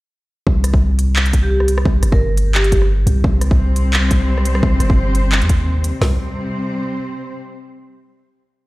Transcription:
0.47 808-style bass C2, kick
0.64 cross-stick, closed hi-hat
0.74 kick
0.99 closed hi-hat
1.16 clap
1.26 closed hi-hat
1.33 kick, closed hi-hat
1.43 vibraphone G4
1.51 vibraphone G4
1.60 cross-stick
1.68 closed hi-hat
1.78 cross-stick
1.85 808-style bass C2, kick
2.03 808-style bass G1, cross-stick, closed hi-hat
2.12 vibraphone A#4, kick
2.37 closed hi-hat
2.55 vibraphone G4, clap
2.64 vibraphone G4, closed hi-hat
2.72 kick, closed hi-hat
2.82 cross-stick
3.07 808-style bass C2, closed hi-hat
3.24 808-style bass C2, cello section C3, kick
3.34 cello section C4
3.39 cello section G3, cross-stick, closed hi-hat
3.49 cello section C5, kick
3.76 closed hi-hat
3.93 clap
4.11 kick, closed hi-hat
4.38 cross-stick
4.45 closed hi-hat
4.55 cross-stick
4.63 808-style bass C2, kick
4.80 808-style bass G1, cross-stick, closed hi-hat
4.90 kick
5.15 closed hi-hat
5.32 clap
5.42 808-style bass F2, closed hi-hat
5.49 808-style bass D#2, kick, closed hi-hat
5.84 closed hi-hat
6.01 808-style bass C2, cello section C3, snare, open hi-hat
6.08 cello section G3
6.13 cello section C4
6.17 cello section C5

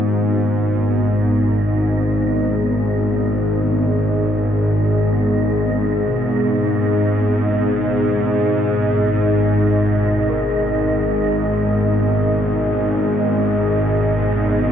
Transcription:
Already playing: synth drone G#1 G#2, singing bowl B3, analog synth pad B3 D#4 F#4 G#4, synth texture D#5
0.87 analog synth pad D#5
6.08 singing bowl B2
10.30 singing bowl A#4

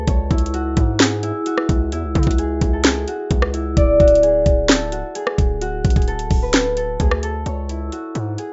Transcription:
Already playing: harp F#4 A4 B4
0.07 808-style bass C#2, harp C#5, kick, closed hi-hat
0.31 808-style bass C#2, harp E4, kick, closed hi-hat
0.38 closed hi-hat
0.46 closed hi-hat
0.54 harp F#4, closed hi-hat
0.77 808-style bass G#2, kick, closed hi-hat
1.00 harp G#4, snare, closed hi-hat
1.23 harp E4, closed hi-hat
1.46 harp F#4, closed hi-hat
1.58 cross-stick
1.69 808-style bass C#2, kick, closed hi-hat
1.92 808-style bass E2, harp E4, closed hi-hat
2.04 808-style bass C#2
2.15 808-style bass C#3, kick, closed hi-hat
2.23 808-style bass C#2, harp F#4, kick, closed hi-hat
2.31 closed hi-hat
2.38 harp G#4, closed hi-hat
2.61 808-style bass C#2, kick, closed hi-hat
2.73 harp A4
2.84 harp G#4, snare, closed hi-hat
3.08 harp F#4, closed hi-hat
3.31 808-style bass C#2, kick, closed hi-hat
3.42 cross-stick
3.54 harp E4, closed hi-hat
3.77 808-style bass D1, harp D5, kick, closed hi-hat
4.00 808-style bass D1, harp F#4, kick, closed hi-hat
4.08 closed hi-hat
4.15 closed hi-hat
4.23 harp G#4, closed hi-hat
4.46 808-style bass D1, kick, closed hi-hat
4.69 harp A4, snare, closed hi-hat
4.92 808-style bass C#1, harp F#4, closed hi-hat
5.15 harp G#4, closed hi-hat
5.27 cross-stick
5.38 808-style bass D1, kick, closed hi-hat
5.61 harp F#4, closed hi-hat
5.85 808-style bass A1, kick, closed hi-hat
5.90 closed hi-hat
5.96 808-style bass D1, harp G#4, kick, closed hi-hat
6.02 closed hi-hat
6.08 harp A4, closed hi-hat
6.19 closed hi-hat
6.30 808-style bass D1, kick, open hi-hat
6.42 harp B4
6.54 harp A4, snare, closed hi-hat
6.77 harp A4, closed hi-hat
7.00 808-style bass D2, harp G#4, kick, closed hi-hat
7.11 cross-stick
7.23 harp A4, closed hi-hat
7.46 808-style bass C#2, harp C#5, closed hi-hat
7.69 harp E4, closed hi-hat
7.92 harp F#4, closed hi-hat
8.15 808-style bass G#2, closed hi-hat
8.38 harp G#4, closed hi-hat

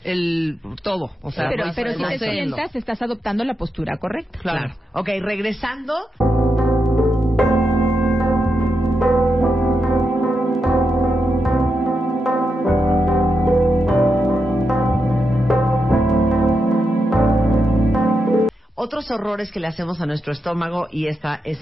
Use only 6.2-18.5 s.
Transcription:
Already playing: tine electric piano B3 C4
6.20 analog synth bass A1, synth drone E3 E4, tine electric piano E4 G4
6.57 felt piano G4, tabla na
6.80 tabla na
6.98 felt piano A4, tabla na
7.38 analog synth bass E1, tine electric piano A3 C4 E4 F#4, felt piano C5, tabla na
7.62 tabla na
7.79 tabla na
8.20 tabla na
8.43 analog synth bass E1, tabla na
8.60 tabla na
8.83 tabla na
9.01 felt piano B4, tabla na
9.24 tabla na
9.41 tine electric piano B3 C4 E4 G4, tabla na
9.83 tabla na
10.06 tabla na
10.23 tabla na
10.62 analog synth bass E1, tine electric piano B3 C4 E4 F#4, tabla na
10.87 tabla na
11.04 tabla na
11.45 analog synth bass C2, tabla na
11.69 tabla na
11.86 tabla na
12.09 tabla na
12.26 tabla na
12.50 tabla na
12.65 analog synth bass E1, tine electric piano G3 B3 D4 F#5, tabla na
13.07 felt piano G4, tabla na
13.29 tabla na
13.47 felt piano B4, tabla na
13.87 analog synth bass B1, tine electric piano B2 G3 D4 E4, felt piano D5, tabla na
14.11 tabla na
14.29 tabla na
14.69 tabla na
14.92 analog synth bass B1, tabla na
15.10 tabla na
15.32 tabla na
15.50 felt piano C5, tabla na
15.73 tabla na
15.90 analog synth bass D1, tine electric piano F#3 A3 C4 E4, tabla na
16.31 tabla na
16.55 tabla na
16.72 tabla na
17.11 analog synth bass A1, tine electric piano F#3 A3 C4 D4, tabla na
17.35 tabla na
17.53 tabla na
17.94 tabla na
18.16 tabla na
18.27 felt piano B4
18.33 felt piano A4, tabla na

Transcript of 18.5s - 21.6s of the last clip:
otros horrores que le hacemos a nuestro estómago, y esta es